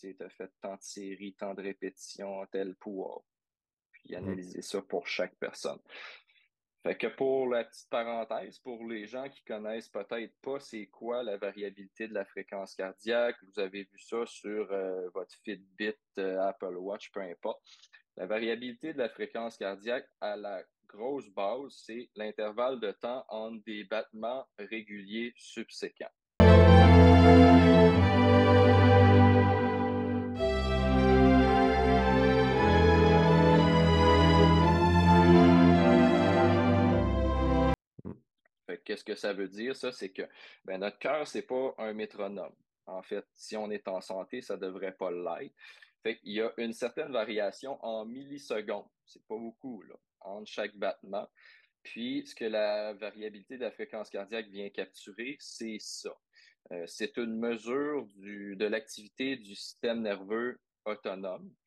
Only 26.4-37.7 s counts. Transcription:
26.40 27.97 F2 medium
26.40 27.97 E3 medium
26.40 26.85 A3 medium
26.40 26.82 A4 medium
26.40 27.96 A4 medium
26.40 26.81 C5 medium
26.47 26.65 E5 medium
26.65 26.83 G5 medium
26.83 28.01 C4 medium
26.83 27.98 A4 medium
26.83 27.61 F5 medium
27.60 28.00 E5 medium
27.99 30.17 G2 medium
27.99 30.17 D3 medium
27.99 30.17 B3 medium
27.99 30.16 G4 medium
27.99 30.16 B4 medium
27.99 29.75 B4 medium
27.99 29.16 D5 medium
30.38 31.36 C2 medium
30.38 31.45 G4 medium
30.38 30.90 E5 medium
30.76 31.83 G3 soft
30.76 31.83 C4 soft
30.76 31.82 G4 soft
30.76 31.83 C5 soft
30.94 31.12 G5 medium
31.13 32.02 F5 medium
31.49 32.43 C2 medium
31.49 33.60 A4 medium
31.85 32.55 G3 soft
31.85 32.55 C4 soft
31.85 32.54 G4 soft
31.85 32.54 C5 soft
32.04 32.20 A5 medium
32.20 32.56 G5 medium
32.54 32.90 D4 soft
32.54 32.87 E4 soft
32.54 32.88 B4 soft
32.54 33.24 G#5 medium
32.58 33.49 E2 medium
32.58 32.91 G#3 soft
32.89 33.93 G#3 soft
32.89 33.93 D4 soft
32.89 33.91 E4 soft
32.89 33.92 B4 soft
33.26 33.60 A5 medium
33.58 34.52 E2 medium
33.58 34.65 G#4 medium
33.58 34.63 B5 medium
33.94 34.64 G#3 soft
33.94 34.64 D4 soft
33.94 34.63 E4 soft
33.94 34.62 B4 soft
34.63 35.63 F2 medium
34.63 36.87 F4 medium
34.63 35.36 A5 medium
35.01 35.75 F3 soft
35.01 35.75 C4 soft
35.01 35.74 E4 soft
35.01 35.74 A4 soft
35.37 35.74 F5 medium
35.75 36.77 G2 medium
35.75 36.12 F3 soft
35.75 36.12 B3 soft
35.75 36.12 D4 soft
35.75 36.12 G4 soft
35.75 36.50 E5 medium
36.13 36.89 F3 soft
36.13 36.89 B3 soft
36.13 36.90 D4 soft
36.13 36.90 G4 soft
36.49 36.90 D5 medium
36.90 37.74 C2 soft
36.90 37.74 E4 soft
36.90 37.74 C5 medium
37.33 37.74 E3 soft
37.33 37.74 C4 soft
37.33 37.74 E4 soft
37.33 37.74 G4 soft

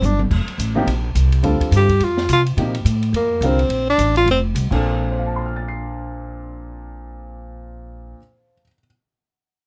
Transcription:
0.02 0.30 G1 medium
0.02 0.21 D4 medium
0.02 hi-hat pedal medium
0.02 high tom soft
0.19 high tom medium
0.31 0.46 F1 medium
0.31 kick medium
0.31 crash medium
0.46 muted upright bass stroke soft
0.46 ride soft
0.58 0.86 A1 medium
0.58 hi-hat pedal medium
0.58 ride medium
0.75 0.86 C3 medium
0.75 0.86 F3 medium
0.75 0.86 A#3 medium
0.75 0.86 D#4 medium
0.75 0.87 G4 medium
0.86 1.14 A#1 medium
0.86 ride medium
1.15 1.42 C2 medium
1.15 hi-hat pedal medium
1.15 ride medium
1.32 ride soft
1.43 1.59 D2 medium
1.43 1.85 D3 medium
1.43 1.85 G3 medium
1.43 1.85 C4 medium
1.43 1.86 F4 medium
1.43 1.86 A4 medium
1.43 ride medium
1.60 muted upright bass stroke soft
1.60 kick soft
1.60 ride soft
1.71 1.99 G2 medium
1.71 hi-hat pedal medium
1.71 ride medium
1.76 2.06 G4 medium
1.89 kick soft
1.89 ride soft
2.00 2.28 F2 medium
2.00 ride medium
2.04 2.31 F4 medium
2.17 snare soft
2.29 2.56 C3 loud
2.29 2.42 F4 medium
2.29 hi-hat pedal medium
2.29 ride medium
2.46 ride soft
2.57 2.84 A#2 medium
2.57 2.72 C3 medium
2.57 2.73 F3 medium
2.57 2.73 A#3 medium
2.57 2.73 D#4 medium
2.57 2.73 G4 medium
2.57 ride medium
2.75 ride soft
2.85 3.12 A2 medium
2.85 hi-hat pedal medium
2.85 ride medium
3.03 ride soft
3.13 3.40 F2 medium
3.13 3.47 A#3 medium
3.13 ride medium
3.41 3.68 C2 medium
3.41 3.58 D3 medium
3.41 3.58 G3 medium
3.41 3.58 C4 medium
3.41 3.58 F4 medium
3.41 3.58 A#4 medium
3.41 hi-hat pedal soft
3.41 ride medium
3.45 3.89 C4 medium
3.59 ride soft
3.69 3.97 A#1 medium
3.69 ride medium
3.90 4.15 D4 medium
3.98 4.25 A1 medium
3.98 hi-hat pedal medium
3.98 ride medium
4.16 4.27 F4 loud
4.16 ride soft
4.26 4.54 F1 medium
4.26 ride medium
4.31 4.40 C4 medium
4.55 4.71 C2 medium
4.55 hi-hat pedal medium
4.55 ride medium
4.71 8.12 A#1 medium
4.71 8.16 A#2 medium
4.71 8.17 F3 medium
4.71 8.18 C4 medium
4.71 8.18 D4 medium
4.71 8.19 A4 medium
4.71 kick soft
4.71 crash medium
5.11 8.52 C5 soft
5.19 8.60 F5 soft
5.27 8.63 A5 soft
5.36 8.68 C6 soft
5.46 8.73 F6 soft
5.56 8.78 A6 soft
5.68 8.84 C7 soft

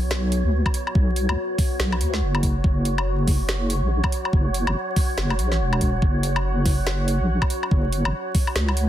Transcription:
0.00 0.43 B1 loud
0.00 2.60 B3 medium
0.00 8.89 F#4 medium
0.00 2.60 C#5 medium
0.00 8.89 C#5 medium
0.11 snare loud
0.32 closed hi-hat medium
0.45 0.64 D2 loud
0.66 kick medium
0.66 low woodblock medium
0.74 closed hi-hat medium
0.87 low woodblock medium
0.95 1.27 B1 loud
0.95 kick loud
1.16 closed hi-hat medium
1.29 1.37 C#2 loud
1.29 low woodblock medium
1.58 kick loud
1.58 open hi-hat medium
1.80 2.02 B1 loud
1.80 snare loud
1.92 low woodblock medium
2.01 2.23 D2 medium
2.01 closed hi-hat medium
2.14 snare soft
2.22 2.63 F#1 medium
2.35 low woodblock medium
2.43 kick medium
2.43 closed hi-hat medium
2.64 3.81 F#1 loud
2.64 8.89 C#5 medium
2.64 8.89 F#5 medium
2.64 kick loud
2.85 closed hi-hat medium
2.98 low woodblock medium
3.28 kick loud
3.28 open hi-hat medium
3.49 snare loud
3.70 closed hi-hat medium
3.82 4.02 A#1 medium
4.04 kick medium
4.04 low woodblock medium
4.12 closed hi-hat medium
4.25 low woodblock medium
4.33 4.65 F#1 loud
4.33 kick loud
4.54 closed hi-hat medium
4.67 4.75 G1 loud
4.67 low woodblock medium
4.96 kick loud
4.96 open hi-hat medium
5.18 5.40 F#1 loud
5.18 snare loud
5.30 low woodblock medium
5.39 5.62 A#1 medium
5.39 closed hi-hat medium
5.52 snare soft
5.60 6.01 E1 medium
5.73 low woodblock medium
5.81 kick medium
5.81 closed hi-hat medium
6.02 7.19 F#1 loud
6.02 kick loud
6.23 closed hi-hat medium
6.36 low woodblock medium
6.66 kick loud
6.66 open hi-hat loud
6.87 snare loud
7.08 closed hi-hat medium
7.21 7.40 A#1 loud
7.42 kick medium
7.42 low woodblock medium
7.50 closed hi-hat medium
7.63 low woodblock medium
7.71 8.03 F#1 loud
7.71 kick loud
7.92 closed hi-hat medium
8.05 8.13 G1 loud
8.05 low woodblock medium
8.35 kick loud
8.35 open hi-hat loud
8.47 low woodblock medium
8.56 8.88 C#2 medium
8.56 snare loud
8.69 low woodblock medium
8.77 closed hi-hat medium

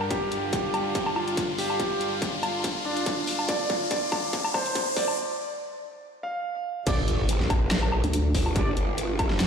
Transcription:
0.00 5.14 G2 medium
0.00 5.14 D3 medium
0.00 5.14 D4 medium
0.00 riser medium
0.00 low woodblock soft
0.11 5.14 F4 medium
0.11 0.42 G4 loud
0.11 kick loud
0.11 closed hi-hat medium
0.32 closed hi-hat soft
0.53 1.08 G4 medium
0.53 kick loud
0.53 closed hi-hat medium
0.74 closed hi-hat soft
0.74 low woodblock medium
0.95 kick loud
0.95 closed hi-hat medium
1.06 low woodblock medium
1.16 1.48 F4 medium
1.16 low woodblock medium
1.28 closed hi-hat soft
1.37 kick loud
1.37 closed hi-hat medium
1.58 2.14 G4 medium
1.58 open hi-hat medium
1.70 low woodblock medium
1.80 kick loud
1.80 closed hi-hat medium
2.01 closed hi-hat soft
2.22 kick loud
2.22 closed hi-hat medium
2.43 closed hi-hat soft
2.43 low woodblock medium
2.64 kick loud
2.64 closed hi-hat medium
2.85 3.41 D4 medium
2.97 closed hi-hat soft
3.06 kick loud
3.06 closed hi-hat medium
3.27 open hi-hat medium
3.39 low woodblock medium
3.49 3.80 D5 loud
3.49 kick loud
3.49 closed hi-hat medium
3.70 kick loud
3.70 closed hi-hat medium
3.91 4.46 D5 medium
3.91 kick loud
3.91 closed hi-hat medium
4.12 kick loud
4.12 closed hi-hat medium
4.12 low woodblock medium
4.33 kick loud
4.33 closed hi-hat medium
4.45 low woodblock medium
4.54 4.86 C5 medium
4.54 kick loud
4.54 low woodblock medium
4.66 closed hi-hat medium
4.75 kick loud
4.75 closed hi-hat medium
4.96 5.52 D5 loud
4.96 kick loud
4.96 open hi-hat medium
5.08 low woodblock medium
6.23 6.79 F5 medium
6.87 7.27 G1 medium
6.87 7.00 D4 medium
6.87 7.00 G4 medium
6.87 7.00 D5 medium
6.87 kick loud
6.87 closed hi-hat medium
6.87 crash loud
6.87 impact medium
7.08 closed hi-hat medium
7.29 7.38 G1 loud
7.29 closed hi-hat medium
7.40 8.02 A#1 loud
7.40 snare soft
7.50 kick loud
7.50 closed hi-hat medium
7.50 low woodblock medium
7.71 snare loud
7.71 closed hi-hat medium
7.83 low woodblock medium
7.92 low woodblock medium
8.04 8.33 D2 loud
8.04 closed hi-hat medium
8.13 closed hi-hat medium
8.35 8.75 G1 loud
8.35 kick medium
8.35 open hi-hat medium
8.46 low woodblock medium
8.56 8.69 D4 medium
8.56 8.69 G4 medium
8.56 8.69 D5 medium
8.56 kick loud
8.56 closed hi-hat medium
8.77 9.39 G1 loud
8.77 closed hi-hat medium
8.98 closed hi-hat medium
9.19 kick loud
9.19 closed hi-hat medium
9.19 low woodblock medium
9.30 snare soft
9.40 9.47 G2 medium
9.40 snare loud
9.40 closed hi-hat medium

